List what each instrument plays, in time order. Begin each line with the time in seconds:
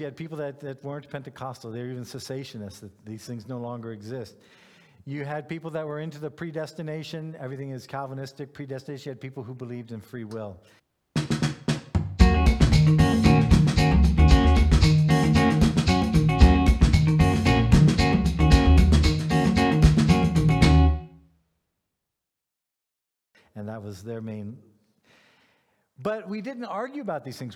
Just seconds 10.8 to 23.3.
11.16 snare
11.30 snare
11.42 snare
11.68 snare
11.95 mid tom
12.19 upright bass D#2, clean electric guitar F#3 A#3 F#4, muted clean electric guitar stroke, kick, closed hi-hat, shekere
12.34 clean electric guitar C#4 F#4
12.46 muted clean electric guitar stroke, kick, closed hi-hat, high conga, claves, shekere
12.60 upright bass A#1, clean electric guitar C#3, muted clean electric guitar stroke, kick, snare, high conga
12.72 upright bass D#3, muted clean electric guitar stroke, closed hi-hat, claves, shekere
12.87 clean electric guitar D#3, muted upright bass stroke, closed hi-hat
12.98 upright bass F#2, clean electric guitar A#3 C#4 F#4, open hi-hat, low conga, shekere
13.13 muted clean electric guitar stroke, high conga
13.24 upright bass A#1, clean electric guitar D#3 A#3 C#4 F#4, closed hi-hat, high conga, claves, shekere
13.40 muted clean electric guitar stroke, snare
13.50 upright bass D#3, clean electric guitar F#3, muted clean electric guitar stroke, snare, closed hi-hat, high conga, shekere
13.67 snare
13.77 upright bass D#3, clean electric guitar A#3 C#4 F#4, closed hi-hat, claves, shekere
13.91 upright bass C#2, clean electric guitar F#3, high conga
14.03 muted clean electric guitar stroke, closed hi-hat, low conga, shekere
14.17 upright bass D#2, clean electric guitar D#3 C#4 F#4, closed hi-hat, high conga, claves
14.28 clean electric guitar A#3 C#4 F#4, kick, closed hi-hat, shekere
14.43 upright bass D#2, clean electric guitar C#4 F#4, snare
14.55 muted clean electric guitar stroke, kick, closed hi-hat, high conga, claves, shekere
14.71 muted clean electric guitar stroke, kick, snare, closed hi-hat
14.81 upright bass D#3, clean electric guitar D#3, muted clean electric guitar stroke, closed hi-hat, claves, shekere
14.98 closed hi-hat
15.08 clean electric guitar A#3 C#4 F#4, open hi-hat, low conga, shekere
15.23 upright bass C#3, clean electric guitar D#3, muted clean electric guitar stroke, closed hi-hat, high conga
15.34 clean electric guitar A#3 C#4 F#4, closed hi-hat, high conga, claves, shekere
15.50 clean electric guitar D#3, muted clean electric guitar stroke, snare, closed hi-hat
15.61 upright bass D#3, muted clean electric guitar stroke, snare, closed hi-hat, high conga, shekere
15.76 snare, low conga
15.87 clean electric guitar F#3 C#4 F#4, muted clean electric guitar stroke, closed hi-hat, claves, shekere
16.02 muted clean electric guitar stroke, closed hi-hat, high conga
16.13 upright bass A#1, clean electric guitar D#3, muted clean electric guitar stroke, closed hi-hat, low conga, shekere
16.29 clean electric guitar C#4 F#4, closed hi-hat, claves
16.39 upright bass D#2, clean electric guitar F#3 A#3 C#4 F#4, kick, snare, closed hi-hat, shekere
16.55 clean electric guitar C#4 F#4
16.66 muted clean electric guitar stroke, kick, closed hi-hat, high conga, claves, shekere
16.81 upright bass A#1, clean electric guitar C#3, muted clean electric guitar stroke, kick, snare, high conga
16.93 upright bass D#3, muted clean electric guitar stroke, closed hi-hat, claves, shekere
17.07 clean electric guitar D#3, muted upright bass stroke, closed hi-hat
17.19 upright bass F#2, clean electric guitar A#3 C#4 F#4, open hi-hat, low conga, shekere
17.34 muted clean electric guitar stroke, snare, high conga
17.45 upright bass A#1, clean electric guitar C#3 A#3 C#4 F#4, closed hi-hat, high conga, claves, shekere
17.59 muted clean electric guitar stroke
17.72 upright bass D#3, clean electric guitar F#3, muted clean electric guitar stroke, snare, closed hi-hat, high conga, shekere
17.87 snare, low conga
17.98 upright bass D#3, clean electric guitar A#3 C#4 F#4, closed hi-hat, claves, shekere
18.13 upright bass C#2, clean electric guitar F#3, muted clean electric guitar stroke, high conga
18.25 muted clean electric guitar stroke, closed hi-hat, low conga, shekere
18.39 upright bass D#2, clean electric guitar D#3 C#4 F#4, closed hi-hat, claves
18.51 clean electric guitar A#3 C#4 F#4, kick, snare, closed hi-hat, shekere
18.65 upright bass D#2, clean electric guitar C#4 F#4
18.77 clean electric guitar F#3, muted clean electric guitar stroke, kick, closed hi-hat, high conga, claves, shekere
18.92 muted clean electric guitar stroke, snare, closed hi-hat, high conga
19.03 upright bass D#3, clean electric guitar D#3, muted clean electric guitar stroke, closed hi-hat, claves, shekere
19.19 snare, closed hi-hat
19.29 clean electric guitar A#3 C#4 F#4, open hi-hat, low conga, shekere
19.44 upright bass C#3, clean electric guitar F#3, muted clean electric guitar stroke, snare, closed hi-hat, high conga
19.56 clean electric guitar A#3 C#4 F#4, closed hi-hat, high conga, claves, shekere
19.71 clean electric guitar D#3, muted clean electric guitar stroke, closed hi-hat
19.82 upright bass D#3, muted clean electric guitar stroke, kick, snare, closed hi-hat, high conga, shekere
19.97 snare, high conga
20.08 clean electric guitar F#3 A#3 C#4 F#4, closed hi-hat, low conga, claves, shekere
20.23 muted clean electric guitar stroke, closed hi-hat, low conga
20.35 upright bass A#1, clean electric guitar D#3, muted clean electric guitar stroke, closed hi-hat, low conga, shekere
20.49 clean electric guitar C#4 F#4, closed hi-hat, low conga, claves
20.61 upright bass D#2, clean electric guitar D#3 C#4 F#4, muted clean electric guitar stroke, snare, floor tom, ride bell, low conga, claves, shekere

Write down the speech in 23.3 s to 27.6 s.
and that was their main. But we didn't argue about these things.